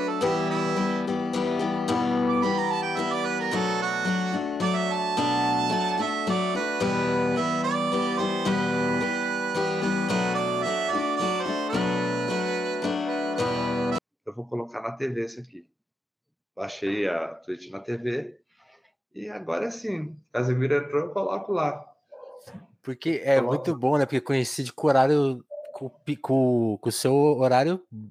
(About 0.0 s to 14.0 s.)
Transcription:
Already playing: F#3 A3 D4 F#4
0.08 A4
0.21 E2 B2 E3 G3 B3 E4 G4
0.50 E4
0.76 E3 G3 B3 G4
1.07 E3 G3 B3 G4
1.33 E3 G3 B3 G4
1.59 E3 G3 B3 G4
1.88 E2 B2 E3 G3 B3 G4
2.29 D6
2.43 E3 G3 B3 G4 B5
2.58 A#5
2.71 A5
2.83 G5
2.97 E3 G3 B3 G4 E5
3.13 D5
3.25 B4
3.40 A#4
3.51 B2 F#3 A3 D4 F#4
3.56 A4
3.82 F#4
4.05 F#3 A3 D4 F#4
4.33 A3 D4 F#4
4.60 F#3 A3 D4 F#4 D5
4.77 E5
4.92 A5
5.17 B2 F#3 A3 D4 F#4
5.70 F#3 A3 D4 F#4
5.98 A3 D4 F#4
6.03 E5
6.27 F#3 A3 D4 F#4 D5
6.55 A3 D4 F#4 B4
6.80 E2 B2 E3 G3 B3 G4 B4
7.36 E3 G3 B3 G4 E5
7.64 D5
7.92 E3 G3 B3 G4
8.19 E3 G3 B3 G4 C5
8.45 E2 B2 E3 G3 B3 G4 B4
9.01 E3 G3 B3 G4
9.55 E3 G3 B3 G4
9.82 E3 G3 B3 G4 B4
10.08 B2 F#3 A3 D4 F#4 B4
10.35 D5
10.62 F#3 E5
10.67 A3 D4 F#4
10.90 F#4 D5
10.95 A3 D4
11.16 F#3 D5
11.21 A3 D4 F#4
11.42 F#4 C5
11.48 A3 D4
11.69 B2 B4
11.74 F#3 A3 D4 F#4
12.28 F#3 A3 D4 F#4
12.82 F#3 A3 D4 F#4
13.08 B4
13.35 E2 B2 B4
13.40 E3 G3 B3 G4
13.91 E3 E5
13.95 G3

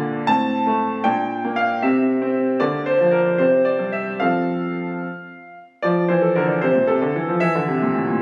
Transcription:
Already playing: A#2 D3 A#3 D5
0.27 A2 C4 A5
0.67 A3
1.04 A#2 D4 G5
1.44 A#3
1.56 F5
1.82 C3 C4 E5
2.22 C4
2.60 D3 A#3 D5
2.86 C5
3.00 F3
3.11 A#4
3.38 C3 C4 C5
3.65 D5
3.79 G2
3.92 E5
4.20 F3 C4 A4 F5
5.82 F3 D5
6.08 E3 C5
6.22 A4
6.35 D3 A#4
6.48 D5
6.61 C3 C5
6.75 A#2
6.87 C3 A4
7.02 D3
7.16 E3
7.28 F3
7.40 E3 E5
7.55 D3
7.68 C3
7.82 A#2
7.94 A2
8.07 A#2

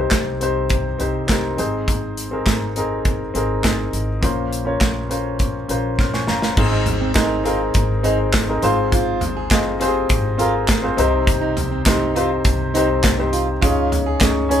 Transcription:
Already playing: C3 C4
0.00 D#4 G4 C5
0.11 C2, kick, snare, clap, closed hi-hat
0.41 C4 D#4 G4 C5, closed hi-hat
0.69 kick, closed hi-hat
0.99 C2 C4 D#4 G4 C5, closed hi-hat
1.27 C4 D#4 G4 A#4, kick, snare, clap, closed hi-hat
1.57 G#1 G#2 C4 D#4 G#4 C5, closed hi-hat
1.88 kick, closed hi-hat
2.17 closed hi-hat
2.31 C4 D#4 G#4 A#4
2.46 G#1, kick, snare, clap, closed hi-hat
2.76 C4 D#4 G#4 A#4, closed hi-hat
3.05 kick, closed hi-hat
3.34 G#1 C4 D#4 G#4 A#4, closed hi-hat
3.63 C4 D#4 G#4 D#5, kick, snare, clap, closed hi-hat
3.93 G#1, closed hi-hat
4.21 A#1 A#2 C#4 F4 A#4 C5, kick, closed hi-hat
4.53 closed hi-hat
4.65 C#4 F4 A#4 C#5
4.81 A#1, kick, snare, clap, closed hi-hat
5.09 C#4 F4 A#4 C5, closed hi-hat
5.39 kick, closed hi-hat
5.68 A#1 C#4 F4 A#4 C5, closed hi-hat
5.99 C6 F6, kick, snare
6.13 G#5 C#6, snare
6.27 G1 F5 A#5, snare
6.42 C5 F5, snare
6.56 G#1 G#2 C4 D#4 G#4 C5, kick, crash
6.72 D#4
6.86 closed hi-hat, floor tom
7.01 C4
7.15 C4 D#4 G#4 A#4, kick, snare, clap, closed hi-hat
7.44 C4 D#4 F4 G#4 A#4, closed hi-hat
7.74 G#1, kick, closed hi-hat
8.03 C4 D#4 G#4 C5, closed hi-hat
8.33 kick, snare, clap, closed hi-hat
8.48 C4 D#4 G#4 A#4
8.62 G#1 G#2 C4 F4 G#4 C5, closed hi-hat
8.92 F4, kick, closed hi-hat
9.21 closed hi-hat, floor tom
9.37 G#4
9.51 C4 F4 G#4 D#5, kick, snare, clap, closed hi-hat
9.80 C4 F4 G4 G#4 C5, closed hi-hat
9.88 G#4
10.09 G#1, kick, closed hi-hat
10.38 C4 F4 G#4 A#4, closed hi-hat
10.68 kick, snare, clap, closed hi-hat
10.83 C4 F4 G#4 C5
10.97 C2 C3 C4 D#4 G4 C5, closed hi-hat
11.27 kick, closed hi-hat
11.41 D#4
11.57 closed hi-hat, floor tom
11.72 C4
11.86 C4 D#4 G4 C5, kick, snare, clap, closed hi-hat
12.15 C4 D#4 F4 G4 C5, closed hi-hat
12.45 C2, kick, closed hi-hat
12.74 C4 D#4 G4 C5, closed hi-hat
13.04 kick, snare, clap, closed hi-hat
13.18 C4 D#4 G4 C5
13.33 F4, closed hi-hat
13.61 C#2 C#3 C#4 D#4 F4 G#4 C#5, kick, closed hi-hat
13.92 closed hi-hat, floor tom
14.06 G#4
14.20 C#4 D#4 G#4 C#5, kick, snare, clap, closed hi-hat
14.49 C#4 D#4 G#4 C#5, closed hi-hat

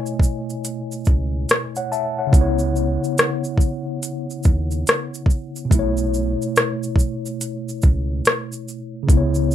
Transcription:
Already playing: B2 A3 E4 C#5 D#5 G#5
0.06 shaker
0.20 kick, shaker
0.50 shaker
0.65 closed hi-hat, shaker
0.92 shaker
1.05 C#2, kick, shaker
1.49 cross-stick, closed hi-hat, shaker
1.76 C#5 F#5, shaker
1.92 E5 A5, shaker
2.19 C#5 F#5
2.27 C#3
2.32 C#2 B3, kick, closed hi-hat, shaker
2.36 E4
2.41 C#5
2.59 shaker
2.76 shaker
3.04 shaker
3.18 cross-stick, closed hi-hat, shaker
3.44 shaker
3.58 kick, shaker
4.03 closed hi-hat, shaker
4.30 shaker
4.43 D#2, kick, shaker
4.71 shaker
4.87 cross-stick, closed hi-hat, shaker
5.14 shaker
5.26 kick
5.30 shaker
5.56 shaker
5.65 B2
5.70 B1 A3, kick, closed hi-hat, shaker
5.74 E4
5.79 C#5
5.97 shaker
6.14 shaker
6.42 shaker
6.56 cross-stick, closed hi-hat, shaker
6.83 shaker
6.96 kick, shaker
7.26 shaker
7.41 closed hi-hat, shaker
7.69 shaker
7.82 C#2, kick, shaker
8.25 cross-stick, closed hi-hat, shaker
8.52 shaker
8.68 shaker
9.03 C#3
9.07 C#2 B3, kick, closed hi-hat, shaker
9.12 E4
9.17 C#5
9.35 shaker

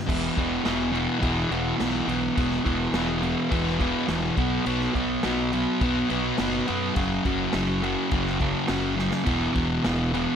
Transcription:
0.06 E1 E2 B2 E3, kick, crash
0.36 E1 E2 B2 E3, kick, crash
0.63 E1 E2 B2 E3, snare, crash
0.92 E2 B2 E3, crash
1.19 E2 B2 E3, kick, crash
1.23 E1
1.51 E1 E2 B2 E3, crash
1.78 B1 E2 B2 E3, snare, crash
2.07 B1 E2 B2 E3, crash
2.36 E1 E2 B2 E3, kick, crash
2.51 snare
2.64 E1 E2 B2 E3, kick, crash
2.93 E1 E2 B2 E3, snare, crash
3.22 E2 B2 E3, crash
3.50 E1 E2 B2 E3, kick, crash
3.66 snare
3.79 E2 B2 E3, kick, crash
4.06 E1 E2 B2 E3, snare, crash
4.36 B1 B2 F#3 B3, kick, crash
4.65 B1 B2 F#3 B3, crash
4.80 snare
4.94 B1 B2 F#3 B3, kick, crash
5.23 B1 B2 F#3 B3, snare, crash
5.52 B2 F#3 B3, crash
5.81 B1 B2 F#3 B3, kick, crash
6.09 B1 B2 F#3 B3, crash
6.38 F#1 B2 F#3 B3, snare, crash
6.66 F#2 B2 F#3 B3, crash
6.95 F#1 F#2 C#3 F#3, kick, crash
7.24 F#1 F#2 C#3 F#3, kick, crash
7.53 F#1 F#2 C#3 F#3, snare, crash
7.81 F#2 C#3 F#3, crash
8.11 F#1 F#2 C#3 F#3, kick, crash
8.26 snare
8.39 F#2 C#3 F#3, kick, crash
8.67 F#1 F#2 C#3 F#3, snare, crash
8.96 F#2 C#3 F#3, snare
9.11 snare
9.24 E1 E2 B2 E3, kick, crash
9.53 E1 E2 B2 E3, kick, crash
9.84 E1 E2 B2 E3, snare, crash
10.12 E2 B2 E3, crash

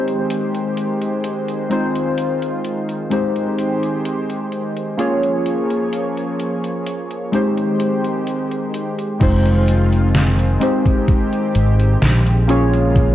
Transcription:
Already playing: D#3 G#3 C4 D#4 G4 C5
0.08 closed hi-hat
0.30 closed hi-hat
0.55 closed hi-hat
0.77 closed hi-hat
1.02 closed hi-hat
1.24 closed hi-hat
1.49 closed hi-hat
1.69 G#3 C4 D#4 F4 C5, closed hi-hat
1.95 closed hi-hat
2.18 closed hi-hat
2.42 closed hi-hat
2.65 closed hi-hat
2.89 closed hi-hat
3.10 G#3 C4 D#4 G4 C5, closed hi-hat
3.36 closed hi-hat
3.59 closed hi-hat
3.83 closed hi-hat
4.05 closed hi-hat
4.30 closed hi-hat
4.52 closed hi-hat
4.77 closed hi-hat
4.97 F3 A#3 C#4 F4 G#4 C#5, closed hi-hat
5.23 closed hi-hat
5.46 closed hi-hat
5.70 closed hi-hat
5.93 closed hi-hat
6.17 closed hi-hat
6.40 closed hi-hat
6.64 closed hi-hat
6.86 closed hi-hat
7.11 closed hi-hat
7.32 D#3 G#3 C4 D#4 G4 C5, closed hi-hat
7.58 closed hi-hat
7.80 closed hi-hat
8.05 closed hi-hat
8.27 closed hi-hat
8.51 closed hi-hat
8.74 closed hi-hat
8.98 closed hi-hat
9.20 F1 D#3 G#3 C4 D#4 F4 C5, kick, closed hi-hat, crash, tambourine
9.45 closed hi-hat, tambourine
9.68 closed hi-hat
9.92 closed hi-hat, tambourine
10.15 snare, closed hi-hat, tambourine
10.39 closed hi-hat, tambourine
10.60 G#3 C4 D#4 G4 C5, closed hi-hat
10.86 kick, closed hi-hat, tambourine
11.08 kick, closed hi-hat, tambourine
11.33 closed hi-hat, tambourine
11.55 G#1, closed hi-hat
11.80 closed hi-hat, tambourine
12.02 A#1, snare, closed hi-hat, tambourine
12.27 closed hi-hat, tambourine
12.47 C#3 G#3 A#3 C#4 F4 G#4 C#5, closed hi-hat
12.74 closed hi-hat, tambourine
12.96 kick, closed hi-hat, tambourine

